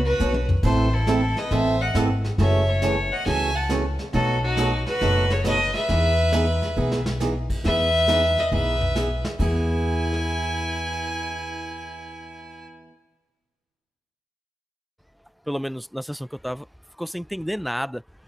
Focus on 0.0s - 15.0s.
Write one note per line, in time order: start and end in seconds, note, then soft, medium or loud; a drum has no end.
0.00 0.13 C#2 medium
0.05 0.46 F#4 medium
0.05 0.46 B4 medium
0.20 0.57 B1 medium
0.20 0.32 B2 medium
0.20 0.32 F#3 medium
0.20 0.32 B3 medium
0.20 0.32 D#4 medium
0.20 0.32 F#4 medium
0.20 hi-hat pedal medium
0.20 high tom soft
0.34 high tom medium
0.49 floor tom medium
0.63 1.33 A1 medium
0.63 0.87 E3 medium
0.63 0.87 A3 medium
0.63 0.87 C4 medium
0.63 0.87 E4 medium
0.63 0.95 A4 medium
0.63 0.87 A4 medium
0.63 0.95 C5 medium
0.63 brush sweep medium
0.63 kick medium
0.63 snare soft
0.63 crash medium
0.93 1.39 E4 medium
0.93 1.39 A4 medium
1.07 1.19 E3 medium
1.07 1.20 A3 medium
1.07 1.20 C4 medium
1.07 1.20 E4 medium
1.07 1.20 A4 medium
1.07 snare medium
1.07 hi-hat pedal medium
1.36 1.53 B4 medium
1.36 1.53 D#5 medium
1.36 snare soft
1.51 1.88 A1 medium
1.51 1.74 E3 medium
1.51 1.74 A3 medium
1.51 1.74 C4 medium
1.51 1.75 E4 medium
1.51 1.75 A4 medium
1.51 1.83 C5 medium
1.51 1.82 E5 loud
1.51 brush sweep soft
1.51 snare soft
1.81 1.95 D#5 medium
1.81 1.95 F#5 medium
1.95 2.32 G#1 medium
1.95 2.07 E3 medium
1.95 2.07 A3 medium
1.95 2.07 C4 medium
1.95 2.07 E4 medium
1.95 2.08 A4 medium
1.95 snare medium
1.95 hi-hat pedal medium
2.24 snare soft
2.38 3.08 F#1 medium
2.38 2.62 C#3 medium
2.38 2.61 E3 medium
2.38 2.62 A3 medium
2.38 2.62 C#4 medium
2.38 2.62 F#4 medium
2.38 2.70 C#5 medium
2.38 2.71 E5 medium
2.38 brush sweep soft
2.38 snare soft
2.69 3.14 A4 medium
2.69 3.13 C#5 medium
2.82 2.95 C#3 medium
2.82 2.95 E3 medium
2.82 2.95 A3 medium
2.82 2.95 C#4 medium
2.82 2.95 F#4 medium
2.82 snare medium
2.82 hi-hat pedal medium
3.12 3.25 D#5 medium
3.12 3.26 F#5 medium
3.26 3.96 C#2 medium
3.26 3.49 C#3 medium
3.26 3.49 E3 medium
3.26 3.49 A3 medium
3.26 3.49 C#4 medium
3.26 3.49 F#4 medium
3.26 3.56 E5 medium
3.26 3.58 G#5 loud
3.26 brush sweep medium
3.26 snare soft
3.55 3.69 F#5 medium
3.55 3.70 A5 medium
3.69 3.82 C#3 medium
3.69 3.82 E3 medium
3.69 3.82 A3 medium
3.69 3.82 C#4 medium
3.69 3.83 F#4 medium
3.69 snare medium
3.69 hi-hat pedal medium
3.99 snare soft
4.13 4.84 B1 medium
4.13 4.37 B2 medium
4.13 4.37 F#3 medium
4.13 4.37 A3 medium
4.13 4.37 D#4 medium
4.13 4.41 F#4 medium
4.13 4.37 F#4 medium
4.13 4.41 A4 medium
4.13 brush sweep soft
4.13 snare soft
4.43 4.84 D#4 medium
4.43 4.84 F#4 medium
4.57 4.70 B2 medium
4.57 4.70 F#3 medium
4.57 4.70 A3 medium
4.57 4.70 D#4 medium
4.57 4.70 F#4 medium
4.57 snare medium
4.57 hi-hat pedal medium
4.86 5.32 F#4 medium
4.86 5.34 B4 loud
4.86 snare soft
5.01 5.71 F#1 medium
5.01 5.24 B2 medium
5.01 5.24 F#3 medium
5.01 5.24 A3 medium
5.01 5.24 D#4 medium
5.01 5.24 F#4 medium
5.01 brush sweep medium
5.01 snare soft
5.30 5.45 A4 medium
5.30 5.45 C#5 medium
5.30 snare medium
5.45 5.57 B2 medium
5.45 5.57 F#3 medium
5.45 5.57 A3 medium
5.45 5.57 D#4 medium
5.45 5.57 F#4 medium
5.45 5.73 B4 medium
5.45 5.72 D#5 loud
5.45 snare medium
5.45 hi-hat pedal medium
5.74 7.16 B4 medium
5.74 7.16 E5 loud
5.74 snare soft
5.89 6.59 E2 medium
5.89 6.12 E3 medium
5.89 6.12 B3 medium
5.89 6.12 D#4 medium
5.89 6.12 G#4 medium
5.89 brush sweep medium
5.89 snare soft
6.32 6.45 E3 medium
6.32 6.45 B3 medium
6.32 6.45 D#4 medium
6.32 6.45 G#4 medium
6.32 snare medium
6.32 hi-hat pedal medium
6.62 snare soft
6.77 7.47 B1 medium
6.77 6.99 E3 medium
6.77 6.99 B3 medium
6.77 7.00 D#4 medium
6.77 7.00 G#4 medium
6.92 snare medium
7.06 snare medium
7.20 7.32 E3 medium
7.20 7.32 B3 medium
7.20 7.33 D#4 medium
7.20 7.33 G#4 medium
7.20 snare medium
7.20 hi-hat pedal medium
7.50 kick medium
7.50 crash medium
7.64 8.35 E2 medium
7.64 7.87 E3 medium
7.64 7.87 B3 medium
7.64 7.87 D#4 medium
7.64 7.87 G#4 medium
7.64 8.39 B4 loud
7.64 8.41 E5 loud
7.64 brush sweep soft
7.64 snare soft
8.08 8.20 E3 medium
8.08 8.20 B3 medium
8.08 8.20 D#4 medium
8.08 8.20 G#4 medium
8.08 snare medium
8.08 hi-hat pedal medium
8.37 8.52 B4 medium
8.37 8.53 D#5 medium
8.37 snare soft
8.52 9.22 B1 medium
8.52 8.75 E3 medium
8.52 8.75 B3 medium
8.52 8.75 D#4 medium
8.52 8.75 G#4 medium
8.52 9.22 B4 medium
8.52 9.22 E5 medium
8.52 floor tom soft
8.81 floor tom medium
8.95 9.08 E3 medium
8.95 9.08 B3 medium
8.95 9.08 D#4 medium
8.95 9.08 G#4 medium
8.95 snare medium
8.95 hi-hat pedal medium
9.25 snare medium
9.39 12.65 E2 medium
9.39 12.89 E3 medium
9.39 12.90 B3 medium
9.39 12.64 E4 medium
9.39 12.91 G#4 medium
9.39 12.65 G#5 loud
9.39 kick medium
9.39 crash medium
10.13 cross-stick medium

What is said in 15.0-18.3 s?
pelo menos na sessão que eu tava, ficou sem entender nada.